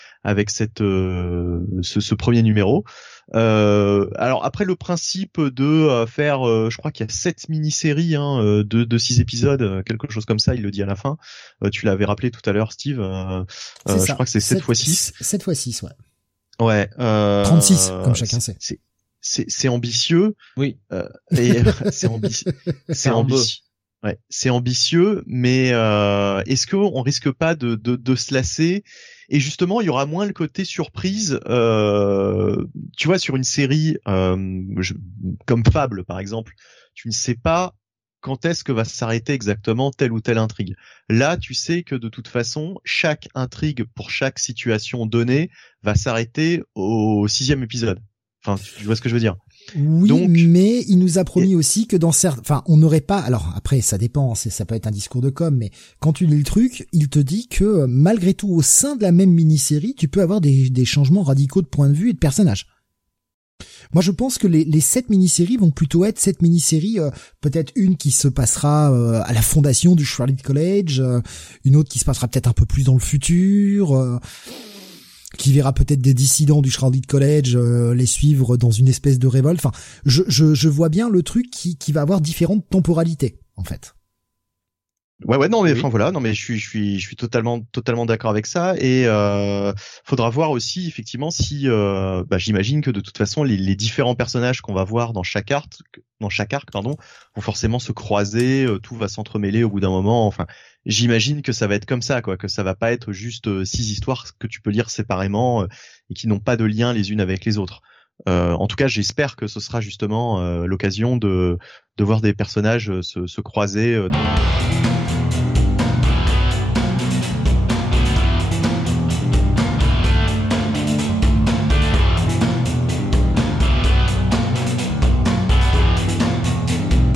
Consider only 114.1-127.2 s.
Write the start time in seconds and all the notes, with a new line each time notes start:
114.11 D2 D3 A3 D4, floor tom
114.25 floor tom
114.37 E2 B2 E3, kick, crash
114.60 E2 B2, closed hi-hat
114.71 E3, closed hi-hat
114.84 E2 B2, snare, closed hi-hat
115.08 E2 B2, closed hi-hat
115.31 E2 B2, closed hi-hat
115.44 G2
115.55 E2 B2, kick, closed hi-hat
115.79 D2 E2 B2, snare, closed hi-hat
116.03 E2 B2 E3, kick, closed hi-hat
116.15 E2
116.27 B1 B2 F#3 B3, kick, closed hi-hat
116.51 B2 F#3, closed hi-hat
116.62 B1
116.75 B2 F#3, snare, closed hi-hat
116.96 B2 F#3, snare, closed hi-hat
117.10 closed hi-hat
117.22 B2 F#3, closed hi-hat
117.31 D2
117.46 B2 F#3, kick, closed hi-hat
117.55 F#2
117.69 B2 F#3, snare, closed hi-hat
117.92 D2 B2 F#3 B3, kick, closed hi-hat
118.05 closed hi-hat
118.16 E2 B2 E3, kick, closed hi-hat
118.39 E2 B2, closed hi-hat
118.51 E3, closed hi-hat
118.62 E2 B2, snare, closed hi-hat
118.86 E2 B2, closed hi-hat
119.09 E2 B2, closed hi-hat
119.21 G2
119.32 E2 B2, kick, closed hi-hat
119.56 D2 E2 B2, snare, closed hi-hat
119.79 E2 B2 E3, kick, closed hi-hat
119.93 E2
120.02 D2 D3 A3 D4, kick, closed hi-hat
120.27 D3 A3, closed hi-hat
120.41 D2
120.50 D3 A3, snare, closed hi-hat
120.74 D3 A3, closed hi-hat
120.87 closed hi-hat
120.99 D3 A3, closed hi-hat
121.09 F#2
121.22 D3 A3, kick, closed hi-hat
121.34 A1
121.47 D3 A3, snare, closed hi-hat
121.70 D2 D3 A3 D4, kick, closed hi-hat
121.82 closed hi-hat
121.93 E2 B2 E3, kick, closed hi-hat
122.17 E2 B2, closed hi-hat
122.28 E3, closed hi-hat
122.41 E2 B2, snare, closed hi-hat
122.65 E2 B2, closed hi-hat
122.89 E2 B2, closed hi-hat
122.99 G2
123.13 E2 B2, kick, closed hi-hat
123.35 D2 E2 B2, snare, closed hi-hat
123.60 E2 B2 E3, kick, closed hi-hat
123.70 C2
123.84 B1 B2 F#3 B3, kick, closed hi-hat
124.07 B2 F#3, closed hi-hat
124.16 B1
124.31 B2 F#3, snare, closed hi-hat
124.53 B2 F#3, snare, closed hi-hat
124.66 closed hi-hat
124.78 B2 F#3, closed hi-hat
124.90 D2
125.02 B2 F#3, kick, closed hi-hat
125.11 F#2
125.25 B2 F#3, snare, closed hi-hat
125.49 B1 B2 F#3 B3, kick, closed hi-hat
125.61 closed hi-hat
125.73 E2 B2 E3, kick, closed hi-hat
125.97 E2 B2, closed hi-hat
126.08 E3, closed hi-hat
126.20 E2 B2, snare, closed hi-hat
126.44 E2 B2, closed hi-hat
126.67 E2 B2, closed hi-hat
126.79 G2
126.91 E2 B2, kick, closed hi-hat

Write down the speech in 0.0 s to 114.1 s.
avec cette euh, ce, ce, premier numéro. alors après le principe de faire, je crois qu'il y a sept mini-séries hein, de de six épisodes, quelque chose comme ça, il le dit à la fin. tu l'avais rappelé tout à l'heure, Steve. je crois que c'est 7 fois 6 7 fois 6 ouais. Ouais. 36, comme chacun sait c'est ambitieux. Oui. Euh, c'est ambitieux. C'est ambitieux. Ouais, c'est ambitieux, mais euh, est-ce qu'on risque pas de, de, de, se lasser? Et justement, il y aura moins le côté surprise. Euh, tu vois, sur une série euh, comme Fable, par exemple, tu ne sais pas quand est-ce que va s'arrêter exactement telle ou telle intrigue. Là, tu sais que de toute façon, chaque intrigue pour chaque situation donnée va s'arrêter au sixième épisode. Enfin, tu vois ce que je veux dire Oui, mais il nous a promis aussi que dans certains, enfin, on n'aurait pas. Alors après, ça dépend. Ça peut être un discours de com, mais quand tu lis le truc, il te dit que malgré tout, au sein de la même mini-série, tu peux avoir des, des changements radicaux de point de vue et de personnage. Moi, je pense que les, les sept mini-séries vont plutôt être sept mini-séries, euh, peut-être une qui se passera euh, à la fondation du Charlotte College, euh, une autre qui se passera peut-être un peu plus dans le futur, qui verra peut-être des dissidents du Charlotte College les suivre dans une espèce de révolte. Enfin, je, je, je vois bien le truc qui, qui va avoir différentes temporalités, en fait. Ouais ouais non mais enfin voilà non mais je suis je suis je suis totalement totalement d'accord avec ça et euh, faudra voir aussi effectivement si euh, bah, j'imagine que de toute façon les, les différents personnages qu'on va voir dans chaque arc dans chaque arc pardon vont forcément se croiser euh, tout va s'entremêler au bout d'un moment enfin j'imagine que ça va être comme ça quoi que ça va pas être juste euh, six histoires que tu peux lire séparément euh, et qui n'ont pas de lien les unes avec les autres euh, en tout cas, j'espère que ce sera justement euh, l'occasion de, de voir des personnages se, se croiser